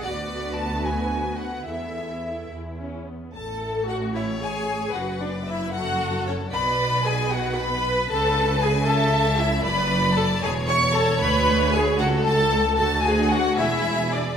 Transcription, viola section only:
X:1
M:6/8
L:1/8
Q:3/8=76
K:A
V:1 name="Viola section"
[B,B]6 | [B,A]3 E C B, | A2 F E G2 | F D E F2 C |
B2 G F B2 | A2 G A2 E | B2 A G c A | B2 G F A2 |
A G F E2 D |]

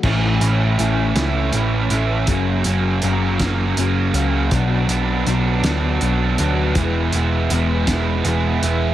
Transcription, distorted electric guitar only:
X:1
M:6/8
L:1/8
Q:3/8=54
K:A
V:1 name="Distorted electric guitar"
[A,,E,A,CE] [A,CE] [E,A,CE] [A,CE] [E,A,CE] [A,CE] | [F,,C,F,^A,C] [F,A,C] [C,F,A,C] [F,A,C] [C,F,A,C] [F,A,C] | [B,,F,B,D] [F,B,D] [B,,F,B,D] [F,B,D] [B,,F,B,D] [F,B,D] | [E,G,B,E] [G,B,E] [E,G,B,E] [G,B,E] [E,G,B,E] [G,B,E] |]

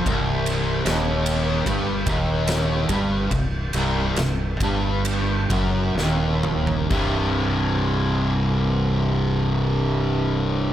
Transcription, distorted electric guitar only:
X:1
M:4/4
L:1/8
Q:1/4=67
K:Cm
V:1 name="Distorted electric guitar" clef=bass
C,,2 E,,2 G,, E,,2 G,, | C,, C,, C,, G,,2 ^F,, E,,2 | [C,,G,,C,]8 |]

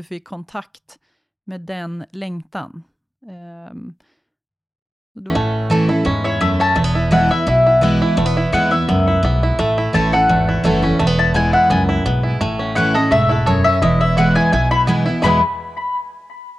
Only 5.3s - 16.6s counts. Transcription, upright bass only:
X:1
M:4/4
L:1/8
Q:"Swing" 1/4=170
K:E
V:1 name="Upright bass" clef=bass
A,,,4 E,,4 | E,,,4 B,,,4 | E,,,2 D,,2 C,,2 B,,,2 | A,,,2 A,,,2 G,,,2 F,,,2 |
E,,,4 C,,2 B,,,2 | A,,,4 E,,,4 | E,,,4 B,,,4 | E,, z6 z |]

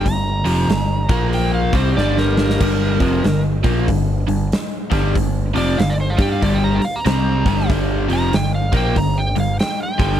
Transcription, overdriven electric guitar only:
X:1
M:4/4
L:1/8
Q:"Swing" 1/4=94
K:Gm
V:1 name="Overdriven electric guitar" clef=bass
[G,,D,] [F,,C,F,] [G,,D,] [B,,F,B,]2 [C,G,C] [G,,D,G,]2 | [G,,D,G,] [F,,C,F,] [G,,D,] [B,,F,B,] [G,,D,] [G,,D,] z [G,,D,G,] | [G,,D,] [F,,C,F,] [G,,D,] [G,DG] [G,,D,G,] z [C,G,C] [G,,D,G,] | [G,,D,G,] [F,,C,F,] [G,,D,] [B,,F,B,] [G,,D,] [G,,D,] z [G,,D,G,] |]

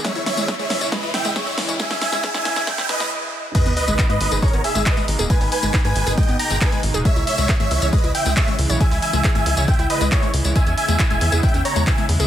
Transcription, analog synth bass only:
X:1
M:4/4
L:1/16
Q:1/4=137
K:G#m
V:1 name="Analog synth bass" clef=bass
z C,, z C,, z G,,, C,, C,, z C,, z C,, z2 C,, B,,, | z C,, z C,, z G,,, C,, C,, z C,, z C,, z4 | z G,,, z G,,, z G,, G,,, G,,, z G,,, z G,,, z2 G,,, D,,, | z G,,, z G,,, z G,, G,,, G,,, z G,,, z G,,, z2 G,,, D,,, |
z C,, z C,, z G,,, C,, C,, z C,, z C,, z2 C,, B,,, | z C,, z C,, z G,,, C,, C,, z C,, z C,, z2 C,, C,, | z E,, z E,, z E,,, E,, E,, z E,, z E,, z2 E,, C,, |]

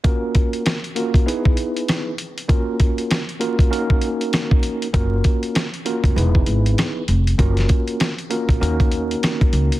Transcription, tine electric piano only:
X:1
M:4/4
L:1/8
Q:"Swing 16ths" 1/4=98
K:F#
V:1 name="Tine electric piano"
[A,CEFA]2 z [A,CEFA] [B,D=EGB]3 z | [A,CEFA]2 z [A,CEFA] [A,CDFA]4 | [A,CEFA]2 z [A,CEFA] [B,D=EGB]3 z | [A,CEFA]2 z [A,CEFA] [A,CDFA]4 |]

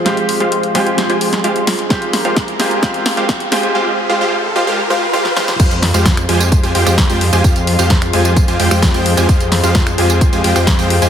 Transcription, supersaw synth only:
X:1
M:4/4
L:1/16
Q:1/4=130
K:Fm
V:1 name="Supersaw synth"
[A,FGcf] z2 [A,FGcf]2 z [A,FGca]3 [A,FGca]3 [A,FGcf] z3 | [A,FGcf] z2 [A,FGcf]2 z [A,FGca]2 [A,FGcf] z2 [A,FGcf]2 z [A,FGca]2 | [A,FGcf] z2 [A,FGcf] [A,FGcf] z2 [A,FGcf] [A,FGcf] z [A,FGcf] z [A,FGcf] z [A,FGcf] z | [A,FGcf] z2 [A,FGcf]2 z [A,FGca]3 [A,FGca] [A,FGcg] [A,FGcg]2 [A,FGcg] z [A,FGca] |
z3 [A,FGcf]2 z [A,FGca]3 [A,FGca] [A,FGcg] [A,FGcg]2 [A,FGcg] z [A,FGca] | [A,FGcf] z2 [A,FGcf]2 z [A,FGca]3 [A,FGca] [A,FGcg] [A,FGcg]2 [A,FGcg] z [A,FGca] |]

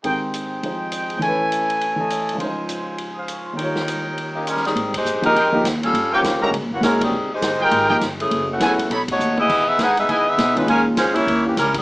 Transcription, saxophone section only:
X:1
M:4/4
L:1/8
Q:"Swing" 1/4=203
K:Ab
V:1 name="Saxophone section"
z8 | z8 | z8 | z4 z [E,B,DG] [G,DEB] [E,G,CA]- |
[E,G,CA] [A,EGc]2 [A,EGB]3 z [G,DF=A]- | [G,DF=A] [F,B,DG]3 z [_F,B,D_G] [_A,D_FB] [E,=G,C_A]- | [E,G,CA] [A,EGc]2 [A,EGB]3 z [_F,=A,D_A]- | [_F,=A,D_A] [F,=A,D_G]3 z [A,^D^F^c]2 [=B,_F^G^d]- |
[=B,_F^G^d] [B,^DG=e] [DG=B_g] [B,D^Ge] [B,=EGd] [B,DGe]2 [^G,DEB] | [A,DFB] z [A,DFc] [B,_FGd]2 [_F,B,DG] [G,DFB] [E,C] |]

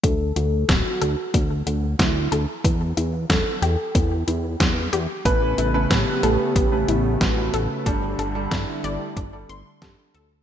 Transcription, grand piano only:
X:1
M:4/4
L:1/16
Q:1/4=92
K:D
V:1 name="Grand piano"
z16 | z16 | [A,CB]3 [A,CB]3 [A,CB] z2 [A,CB] z2 [A,CB]4 | [G,DA]3 [G,DA]3 [G,DA] z2 [G,DA] z2 [G,DA]4 |]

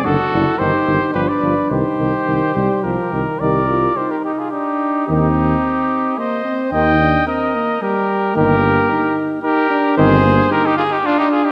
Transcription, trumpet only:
X:1
M:3/4
L:1/16
Q:1/4=110
K:Cm
V:1 name="Trumpet"
^F4 G4 G =B3 | G8 G4 | B4 G G E F E4 | E8 c4 |
e4 B4 G4 | G6 z2 G4 | [K:Eb] A4 G E F E D E F E |]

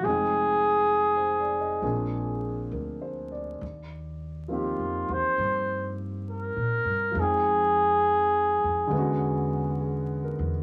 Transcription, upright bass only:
X:1
M:4/4
L:1/8
Q:"Swing" 1/4=68
K:Eb
V:1 name="Upright bass" clef=bass
F,,,4 B,,,2 D,,2 | E,,2- (3E,, F,, _F,, G,,2- (3G,, B,, G,, | F,,3 F,, =E,,3 E,, |]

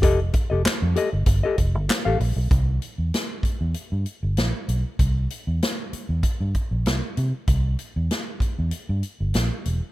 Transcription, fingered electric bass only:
X:1
M:4/4
L:1/16
Q:1/4=97
K:Cmix
V:1 name="Fingered electric bass" clef=bass
F,,,2 z F,,, z F,, z G,,, G,,, z F,,, G,,, z A,,, B,,, =B,,, | C,,2 z E,, z3 E,, z G,, z G,,, B,,, z =B,,, z | C,,2 z E,, z3 E,, z G,, z B,,, C,, z C, z | C,,2 z E,, z3 E,, z G,, z G,,, B,,, z E,,, z |]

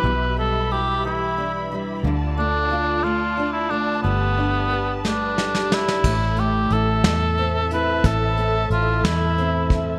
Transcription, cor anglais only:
X:1
M:6/8
L:1/16
Q:3/8=60
K:Am
V:1 name="Cor anglais"
B2 A2 G2 E4 z2 | z2 D4 F3 E D2 | B,6 D4 E2- | E2 G2 A6 B2 |
A4 F2 E4 z2 |]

